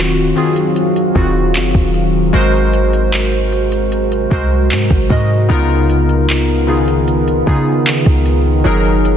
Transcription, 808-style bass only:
0.00 0.33 D#1 loud
1.16 1.57 D#1 loud
1.55 1.74 F#1 loud
1.75 2.32 D#1 loud
2.34 4.27 G#1 loud
4.31 4.72 C2 loud
4.71 4.90 G#2 loud
4.91 5.10 G#1 loud
5.10 5.48 G#2 loud
5.50 7.43 C#2 loud
7.47 8.04 C#3 loud
8.06 8.63 C#2 loud
8.65 9.17 F#1 loud

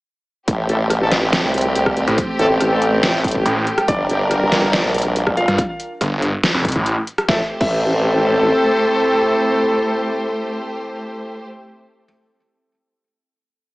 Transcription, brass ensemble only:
0.69 0.78 A3 medium
0.69 0.78 E4 medium
0.69 0.78 A4 medium
1.01 1.10 A3 medium
1.01 1.10 E4 medium
1.01 1.10 A4 loud
2.39 2.48 A3 loud
2.39 2.48 E4 loud
2.39 2.48 A4 loud
2.71 2.85 A3 medium
2.71 2.85 E4 medium
2.71 2.85 A4 loud
4.09 4.18 G3 medium
4.09 4.18 D4 medium
4.09 4.18 G4 medium
7.29 7.41 A3 medium
7.29 7.41 E4 medium
7.29 7.41 A4 loud
7.61 11.45 A3 loud
7.61 11.45 E4 medium
7.61 11.45 A4 loud

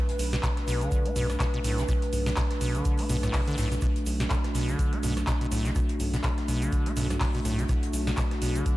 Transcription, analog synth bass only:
0.19 0.40 B1 loud
0.68 0.88 B1 medium
1.16 1.37 B1 loud
1.64 1.85 B1 loud
2.13 2.34 B1 loud
2.61 2.82 B1 medium
3.10 3.30 B1 loud
3.58 3.79 B1 medium
4.06 4.27 B1 loud
4.55 4.76 B1 medium
5.03 5.24 B1 loud
5.52 5.72 B1 medium
6.00 6.21 B1 loud
6.48 6.69 B1 medium
6.97 7.17 B1 loud
7.45 7.66 B1 loud
7.93 8.14 B1 loud
8.42 8.63 B1 medium

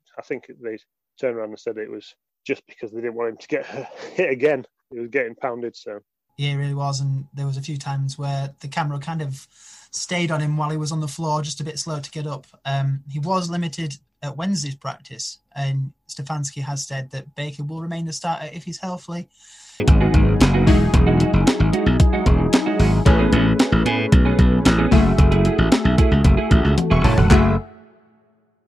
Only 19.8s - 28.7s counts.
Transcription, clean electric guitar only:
19.87 muted clean electric guitar stroke soft
20.00 20.13 B3 medium
20.00 20.13 F#4 medium
20.00 20.13 G#4 loud
20.14 muted clean electric guitar stroke soft
20.27 muted clean electric guitar stroke soft
20.40 muted clean electric guitar stroke soft
20.54 20.67 B3 medium
20.54 20.67 F#4 medium
20.54 20.68 G#4 medium
20.67 20.79 G#3 medium
20.67 20.79 D#4 medium
20.67 20.79 F#4 medium
20.80 muted clean electric guitar stroke soft
20.94 muted clean electric guitar stroke soft
21.07 21.19 G#3 medium
21.07 21.19 D#4 medium
21.07 21.20 F#4 medium
21.20 21.32 G#3 medium
21.20 21.32 D#4 medium
21.20 21.32 F#4 medium
21.33 muted clean electric guitar stroke soft
21.46 muted clean electric guitar stroke soft
21.59 muted clean electric guitar stroke medium
21.73 21.88 G#3 medium
21.73 21.86 D#4 medium
21.73 21.85 F#4 loud
21.86 muted clean electric guitar stroke soft
22.00 muted clean electric guitar stroke medium
22.13 22.25 G#3 medium
22.13 22.25 D#4 medium
22.13 22.26 F#4 medium
22.26 muted clean electric guitar stroke soft
22.40 muted clean electric guitar stroke medium
22.53 muted clean electric guitar stroke soft
22.66 22.78 G#3 medium
22.66 22.79 D#4 medium
22.66 22.79 F#4 medium
22.79 22.91 G#3 medium
22.79 22.91 D#4 medium
22.79 22.91 F#4 medium
22.93 muted clean electric guitar stroke medium
23.06 muted clean electric guitar stroke soft
23.19 23.31 B3 medium
23.19 23.32 C#4 medium
23.19 23.32 G#4 medium
23.32 23.44 B3 medium
23.32 23.44 C#4 medium
23.32 23.44 G#4 medium
23.46 muted clean electric guitar stroke medium
23.59 muted clean electric guitar stroke soft
23.72 muted clean electric guitar stroke soft
23.86 24.00 B3 medium
23.86 23.99 C#4 medium
23.86 23.98 G#4 loud
23.99 muted clean electric guitar stroke soft
24.12 muted clean electric guitar stroke soft
24.25 24.38 B3 medium
24.25 24.38 C#4 medium
24.25 24.38 G#4 loud
24.39 muted clean electric guitar stroke soft
24.52 muted clean electric guitar stroke soft
24.65 muted clean electric guitar stroke soft
24.78 24.91 B3 medium
24.78 24.92 C#4 medium
24.78 24.91 G#4 medium
24.91 25.03 A3 medium
24.91 25.03 E4 medium
24.91 25.04 G#4 medium
25.18 muted clean electric guitar stroke soft
25.31 25.44 A3 medium
25.31 25.44 E4 medium
25.31 25.44 G#4 medium
25.45 25.56 A3 medium
25.45 25.57 E4 medium
25.45 25.57 G#4 medium
25.58 muted clean electric guitar stroke soft
25.71 muted clean electric guitar stroke soft
25.85 muted clean electric guitar stroke medium
25.98 26.13 A3 medium
25.98 26.11 E4 medium
25.98 26.10 G#4 loud
26.11 muted clean electric guitar stroke medium
26.24 muted clean electric guitar stroke soft
26.37 26.50 A3 medium
26.37 26.50 E4 medium
26.37 26.50 G#4 medium
26.51 muted clean electric guitar stroke soft
26.64 muted clean electric guitar stroke soft
26.77 muted clean electric guitar stroke soft
26.90 27.03 A3 medium
26.90 27.03 E4 medium
26.90 27.04 G#4 medium
27.04 27.16 A3 medium
27.04 27.16 E4 medium
27.04 27.16 G#4 medium
27.17 muted clean electric guitar stroke medium
27.30 27.46 A3 medium
27.30 27.47 E4 medium
27.30 27.47 G#4 medium

